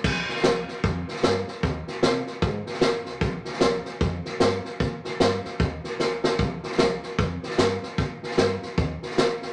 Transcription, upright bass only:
X:1
M:4/4
L:1/8
Q:"Swing" 1/4=151
K:Bbmix
V:1 name="Upright bass" clef=bass
B,,, z B,,, z F,, z G,, z | E,, z C, z A,, z G,, C,, | B,,, z B,,, z F,, z G,, z | B,, z G,, z E,, z D,, A,,, |
B,,, z B,,, z F,, z G,, z | B,, z G,, z E,, z D,, E,, |]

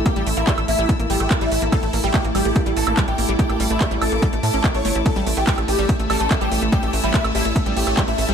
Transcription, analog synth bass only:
X:1
M:4/4
L:1/16
Q:1/4=144
K:none
V:1 name="Analog synth bass" clef=bass
z A,,, A,,, A,,, z A,,, A,,, A,,, z A,,, A,,, A,,, z A,,, A,,, A,,, | z A,,, A,,, A,,, z A,,, A,,, A,,, z A,,, A,,, A,,, z A,,, A,,, A,,, | z A,,, A,,, A,,, z A,,, A,,, A,,, z A,,, A,, A,,, z A,,, G,,, A,,, | z A,,, A,,, A,,, z A,,, A,,, A,,, z A,,, A,,, A,,, z A,,, A,,, A,,, |
z A,,, A,,, A,,, z A,,, A,,, A,,, z A,,, A,,, A,,, z A,,, A,,, A,,, |]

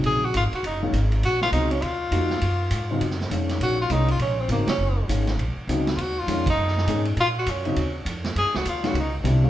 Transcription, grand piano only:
X:1
M:4/4
L:1/8
Q:"Swing" 1/4=202
K:Ebdor
V:1 name="Grand piano"
[D,G,CE] z4 [E,A,DF] z2 | z2 [D,G,CE] z3 [F,B,EG] z | z3 [D,G,CE] z2 [E,A,DF]2- | [E,A,DF] z [E,A,DF] z3 [D,G,CE] z |
z2 [E,A,DF] z3 [D,G,CE] z | z2 [E,A,DF] z3 [E,A,DA] z | z3 [D,G,CE] z4 | z3 [E,A,DF] z2 [=D,=G,C_F] [E,A,_D=F] |]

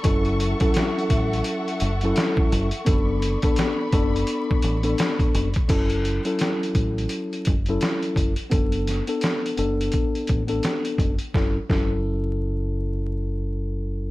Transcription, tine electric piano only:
X:1
M:4/4
L:1/16
Q:"Swing 16ths" 1/4=85
K:F#m
V:1 name="Tine electric piano"
[F,CEA]3 [F,CEA]6- [F,CEA] z [F,CEA]4 z | [B,DA]3 [B,DA]3 [B,DA]4- [B,DA] [B,DA]4 z | [F,CEA]3 [F,CEA]6- [F,CEA] z [F,CEA]4 z | [B,DA]3 [B,DA]3 [B,DA]4- [B,DA] [B,DA]4 z |
[F,CEA] z [F,CEA]12- [F,CEA]2 |]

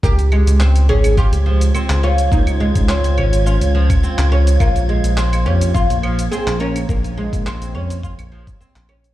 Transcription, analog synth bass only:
X:1
M:4/4
L:1/16
Q:"Swing 16ths" 1/4=105
K:Dblyd
V:1 name="Analog synth bass" clef=bass
D,,3 D,,3 A,,,3 D,,3 z D,,3 | D,,3 D,,3 A,,,3 D,,3 z D,,3 | B,,,3 B,,,3 F,,3 B,,,3 z B,,,3 | B,,,3 B,,,3 F,,3 B,,,3 z B,,,3 |]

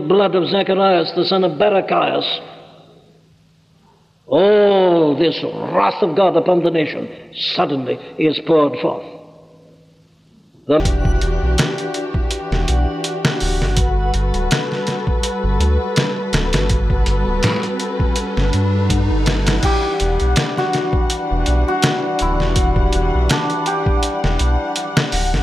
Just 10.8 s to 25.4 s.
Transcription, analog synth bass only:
X:1
M:4/4
L:1/16
Q:"Swing 16ths" 1/4=82
K:Em
V:1 name="Analog synth bass" clef=bass
E,,,2 E,,, B,,, z4 z E,,, B,,, z3 D,,, G,,,- | G,,,2 G,,, D,,, z4 z G,,, D,, z3 D,,, G,,,- | G,,,2 G,,, D,,, z4 z G,,, G,,3 G,,,3 | z2 E,,, B,,, z4 z E,,, B,,, z3 D,,, E,,,- |
E,,,2 E,,, B,,, z4 z E,,, B,,, z3 D,,, G,,, |]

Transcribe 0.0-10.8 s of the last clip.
blood of Zacharias, the son of Barachias. All this wrath of God upon the nation suddenly is poured forth. The